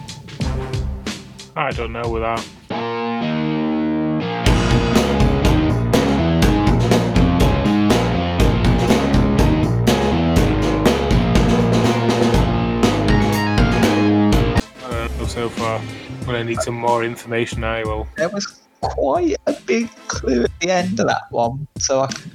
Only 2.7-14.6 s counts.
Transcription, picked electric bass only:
4.46 A#1
4.96 C#2
5.45 D#2
5.70 A#1
5.94 C#2
6.19 E2
6.42 G#2
6.67 A#1
6.92 A#1
7.16 F2
7.41 C#2
7.65 G#2
7.90 A#1
8.15 F2
8.40 A#1
8.90 C#2
9.39 D#2
9.62 A#1
9.87 C#2
10.12 E2
10.37 G#1
10.86 C#2
11.11 A#1
11.84 A#2
12.34 A#1
12.84 G#1
13.09 G#2
13.58 A#1
13.84 G#2
14.32 A#1

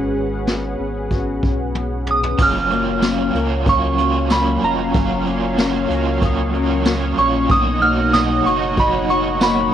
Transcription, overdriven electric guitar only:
2.38 F#3 A#3 C#4 F4
2.69 C#4 F4
2.73 A#3
3.02 F#3 A#3 C#4 F4
3.33 C#4 F4
3.37 A#3
3.66 F#3 A#3 C#4 F4
3.98 C#4 F4
4.02 A#3
4.30 F#3 A#3 C#4 F4
4.61 C#4 F4
4.66 A#3
4.93 F#3 A#3 C#4 F4
5.25 C#4 F4
5.29 A#3
5.57 F#3 A#3 C#4 F4
5.88 C#4 F4
5.93 A#3
6.20 F#3 A#3 C#4
6.25 F4
6.53 C#4 F4
6.57 A#3
6.85 F#3 A#3 C#4 F4
7.18 A#3 C#4 F4
7.49 B2 F#3 A#3 D#4 F#4
7.81 D#4 F#4
7.85 A#3
8.13 B2 F#3 A#3 D#4 F#4
8.44 D#4 F#4
8.49 A#3
8.77 F#3 A#3 D#4
8.81 F#4
9.09 D#4 F#4
9.13 A#3
9.40 B2 F#3 A#3 D#4 F#4

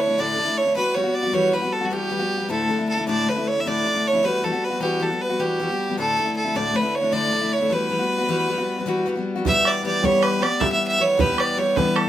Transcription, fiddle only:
0.00 C#5
0.20 D5
0.57 C#5
0.76 B4
0.94 C#5
1.15 D5
1.34 C#5
1.53 B4
1.73 A4
1.85 F#4
1.93 G4
2.51 A4
2.89 A4
3.08 D5
3.29 B4
3.47 C#5
3.60 E5
3.68 D5
4.07 C#5
4.25 B4
4.44 A4
4.64 B4
4.82 G4
5.03 A4
5.21 B4
5.40 G4
5.99 A4
6.37 A4
6.56 D5
6.76 B4
6.95 C#5
7.13 D5
7.53 C#5
7.73 B4
9.47 E5
9.67 D5
9.87 D5
10.04 C#5
10.23 B4
10.42 D5
10.60 E5
10.72 E5
10.88 E5
11.01 C#5
11.20 B4
11.40 D5
11.58 C#5
11.76 B4
11.96 A4

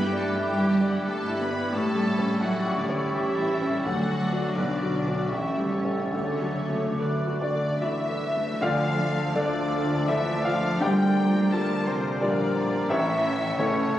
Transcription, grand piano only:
Already playing: G2 G3
0.12 D4
0.35 E4
0.58 G4
0.80 D5
1.04 G4
1.27 E4
1.49 D4
1.72 A2
1.95 G3
2.18 C#4
2.41 E4
2.66 G4
2.89 C#5
3.14 G4
3.38 E4
3.61 C#4
3.85 D2
4.10 F#3
4.32 D4 F#4
4.57 B1
4.83 F#3
5.07 D4 F#4
5.32 A1
5.57 G3
5.84 C#4 A4
6.12 D2
6.41 F#3
6.70 A3
6.99 A4
7.27 F#4
7.41 D4 D5
7.55 A4
7.81 E4 F#4 E5
8.09 A4
8.36 A3
8.61 D2 D3 F4 D5 F5
9.34 A3 D4 A4 D5
10.08 A3 D4 E4 A4 E5
10.45 F4 F5
10.80 D2 D3 G4 D5 G5
11.51 G3 F4 A4 A#4 A5
11.87 C4 C5
12.21 G3 D4 F4 A#4 D5
12.89 A1 A2 E4 C#5 E5
13.59 A3 C#4 E4 A4 C#5

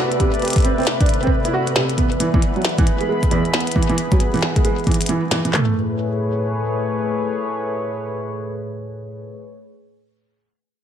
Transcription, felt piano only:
0.20 C3
0.42 G4
0.65 C4
0.78 C4
1.01 D4
1.23 C4
1.45 E4
1.53 F#4
1.76 C3
1.98 B3
2.20 E3
2.34 E3
2.56 F#3
2.78 E3
3.01 G#3
3.09 G#3
3.31 E2
3.53 B3
3.76 E3
3.89 E3
4.12 F#3
4.34 E3
4.56 G#3
4.64 G#3
4.87 E3
5.09 E3
5.31 E3
5.45 E3
5.53 A3

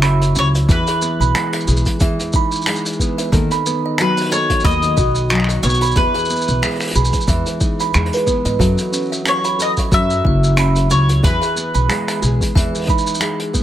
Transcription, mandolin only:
Already playing: E5
0.39 C#5
0.71 B4
4.01 B4
4.32 C#5
4.65 D#5
5.63 C#5
5.97 B4
9.28 C#5
9.62 D#5
9.94 E5
10.91 C#5
11.24 B4

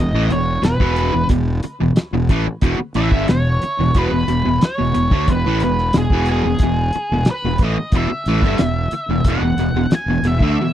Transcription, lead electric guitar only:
Already playing: D#5
0.32 C#5
0.65 B4
2.97 E5
3.29 C#5
3.98 B4
4.65 C#5
5.30 B4
5.64 B4
5.98 G#4
6.32 G#4
7.31 B4
7.65 D#5
7.97 E5
9.30 F#5
9.95 G#5
10.27 E5

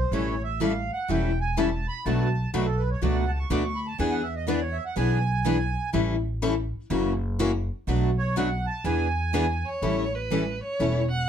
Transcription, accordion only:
Already playing: C5
0.14 C#5
0.44 E5
0.63 F5
0.93 F#5
1.11 G5
1.41 G#5
1.58 A5
1.88 B5
2.05 A5
2.66 A4
2.78 B4
2.91 C#5
3.03 D5
3.15 F#5
3.27 A5
3.39 C#6
3.52 D6
3.64 C#6
3.75 B5
3.87 A5
4.00 G#5
4.11 F#5
4.23 E5
4.36 D#5
4.48 D5
4.61 C#5
4.72 E5
4.85 F#5
4.97 G#5
8.18 C#5
8.36 F#5
8.67 A5
8.85 G#5

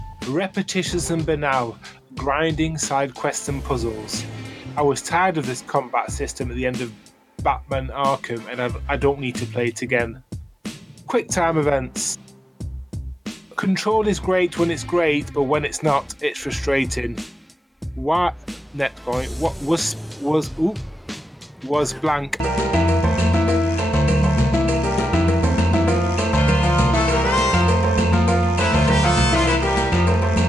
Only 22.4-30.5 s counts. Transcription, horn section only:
26.35 F3 D4 F4
26.94 A3 F4 A4
27.10 A#3 G4 A#4
27.24 C4 A4 C5
28.59 E3 C4 E4
28.75 F3 D4 F4
28.89 G3 D4 G4
29.04 A3 F4 A4
29.33 F3 D4 F4
29.48 E3 C4 E4
29.63 G3 E4 G4

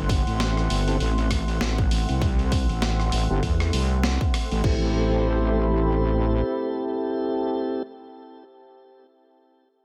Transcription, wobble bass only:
Already playing: G1
0.27 A1
0.70 G1
1.00 A1
1.61 A1
2.09 C2
2.69 A1
3.13 A1
3.30 G1
3.43 E2
3.73 C2
4.51 A1
4.64 A1

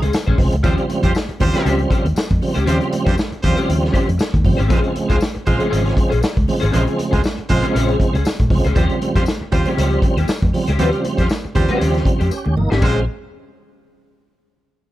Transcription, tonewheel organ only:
0.38 C#3 F3 G#3 C4
0.63 C#3 F3 G3 C4
1.40 C#3 F3 G3 C4
2.42 C#3 F3 G3 C4
2.67 C#3 F3 G3 C4
3.43 C#3 F3 G3 C4
4.45 C#3 F3 G3 C4
4.70 C#3 F3 G#3 C4
5.46 C#3 F3 G#3 C4
6.48 C#3 F3 G#3 C4
6.73 C#3 F3 G#3 C4
7.49 C#3 F3 G#3 C4
8.50 C#3 F3 G#3 C4
8.75 C#3 F3 G3 B3
8.82 C4
9.52 C#3 F3 G3 C4
10.53 C#3 F3 G3 C4
10.79 C#3 F3 G3 C4
11.55 C#3 F3 G3 C4
12.31 C#4 G4
12.56 A#3 D#4
12.71 G3 C4
12.82 C#3 F3 G#3 C4

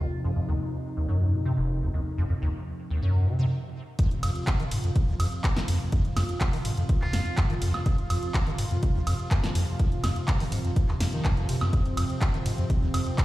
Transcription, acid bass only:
0.00 D#2
0.24 F2
0.36 F2
0.48 D#2
0.97 D#2
1.09 F#2
1.33 C3
1.45 C3
1.57 F1
1.81 F2
1.94 D#2
2.18 F2
2.30 F2
2.42 D#2
2.90 D#2
3.02 F#2
3.26 C3
3.39 C3
3.99 F2
4.23 F2
4.60 D#3
4.71 G#2
4.84 F2
5.08 D#2
5.20 F2
5.44 F2
5.56 D#3
5.68 F2
5.92 F2
6.16 F2
6.53 D#3
6.65 G#2
6.77 F2
7.02 D#2
7.13 F2
7.38 F2
7.50 D#3
7.62 F2
7.86 F2
8.10 F2
8.47 D#3
8.59 G#2
8.71 F2
8.95 D#2
9.07 F2
9.31 F2
9.44 D#3
9.55 F2
9.80 F2
10.04 F2
10.41 D#3
10.52 G#2
10.65 F2
10.89 D#2
11.00 F2
11.13 D#3
11.25 F2
11.37 F2
11.49 C3
11.61 F#2
11.73 F2
11.97 F2
12.34 D#3
12.46 G#2
12.58 F2
12.82 D#2
12.94 F2
13.18 F2

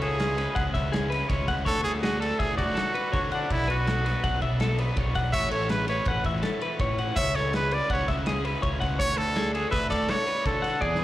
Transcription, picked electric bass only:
Already playing: C#2
0.56 C#2
0.74 C#2
1.29 C#2
1.48 C#2
1.66 D2
1.83 D2
2.40 D2
2.58 D2
3.13 D3
3.50 B1
4.24 B1
4.42 B1
4.97 B1
5.15 B1
5.33 A1
5.51 A1
6.06 A1
6.24 A1
6.79 A2
7.17 C#2
7.90 C#2
8.08 C#2
8.63 C#2
8.81 C#2
8.99 D2
9.17 D2
9.73 D2
9.91 D2
10.46 D3
10.82 E2

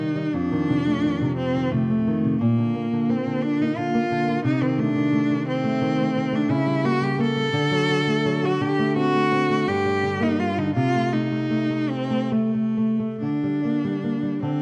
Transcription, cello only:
Already playing: D#4
0.34 D4
1.37 C4
1.71 A3
2.40 A#3
3.10 C4
3.43 D4
3.61 D#4
3.77 F4
4.45 D#4
4.62 C4
4.79 D4
5.48 C4
6.35 D4
6.51 E4
6.85 F#4
7.03 G4
7.20 A4
8.45 F#4
8.62 G4
8.97 F#4
9.68 G4
10.23 D#4
10.40 F4
10.59 D#4
10.75 F4
11.12 D#4
11.89 C4
12.32 A3
13.22 D4
14.43 C4

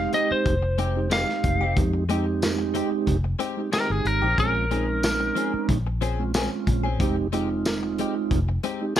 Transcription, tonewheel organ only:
Already playing: G#3 C4 D#4 G4
0.96 G#3 C4 D#4 G4
1.11 G#3 C4 D#4 G4
1.77 G#3 C4 D#4 G4
2.10 G#3 C4 D#4 G4
3.57 G#3 C4 D#4 G4
3.73 G#3 C4 D#4 G4
4.39 G#3 C4 C#4 F4
4.71 G#3 C4 C#4 D#4
6.19 G#3 C4 C#4 F4
6.35 G#3 C4 C#4 F4
7.00 G#3 C4 D#4 G4
7.32 G#3 C4 D#4 F4
8.81 G#3 C4 D#4 G4
8.97 G#3

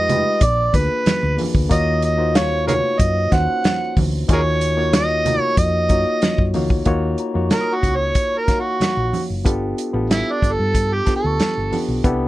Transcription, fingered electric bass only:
Already playing: F2
0.42 A#1
0.74 D2
1.06 muted fingered electric bass stroke
1.23 D2
1.55 D2
1.71 D#2
2.99 F#2
3.32 D#2
3.97 D2
4.29 D#2
5.57 F2
5.90 F#2
6.39 F#2
6.55 D2
6.86 D#2
7.35 F2
7.83 C#2
8.81 muted fingered electric bass stroke
8.97 A#1
9.30 F#1
9.45 G1
9.94 A1
10.42 G1
10.59 G2
11.24 D2
11.57 G1
11.88 B1
12.05 C2

